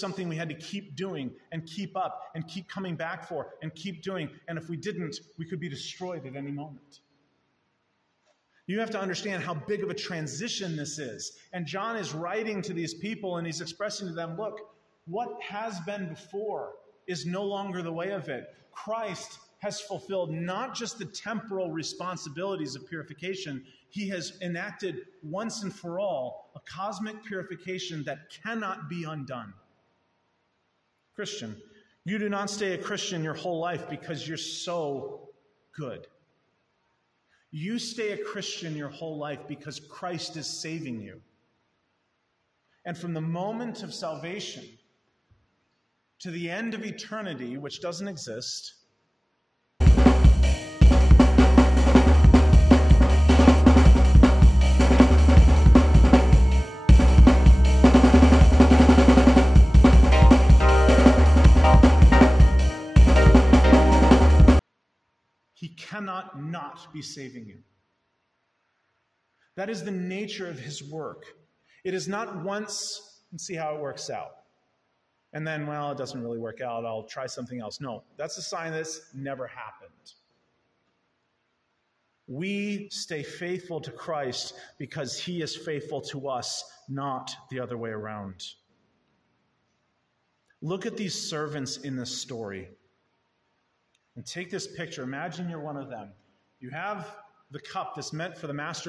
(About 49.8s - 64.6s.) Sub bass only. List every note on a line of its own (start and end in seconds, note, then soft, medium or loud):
49.86 50.52 C2 medium
50.81 51.37 C2 medium
51.39 52.04 C2 medium
52.06 52.92 D2 medium
52.91 53.11 C2 medium
53.09 53.65 D2 loud
53.66 53.84 D2 medium
53.86 54.41 C2 loud
54.42 55.08 C2 medium
55.10 55.96 D2 medium
55.95 56.60 C2 medium
56.89 57.45 C2 loud
57.46 58.12 C2 medium
58.13 59.00 D2 medium
58.98 59.55 C2 medium
59.56 59.65 C2 loud
59.74 59.91 C2 medium
59.93 60.49 C2 loud
60.49 61.15 C2 medium
61.17 62.03 D2 medium
62.02 62.68 C2 medium
62.96 63.52 C2 loud
63.54 64.19 C2 medium
64.21 64.59 D2 medium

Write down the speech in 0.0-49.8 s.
something we had to keep doing and keep up and keep coming back for and keep doing. And if we didn't, we could be destroyed at any moment. You have to understand how big of a transition this is. And John is writing to these people and he's expressing to them look, what has been before is no longer the way of it. Christ has fulfilled not just the temporal responsibilities of purification, he has enacted once and for all a cosmic purification that cannot be undone. Christian, you do not stay a Christian your whole life because you're so good. You stay a Christian your whole life because Christ is saving you. And from the moment of salvation to the end of eternity, which doesn't exist,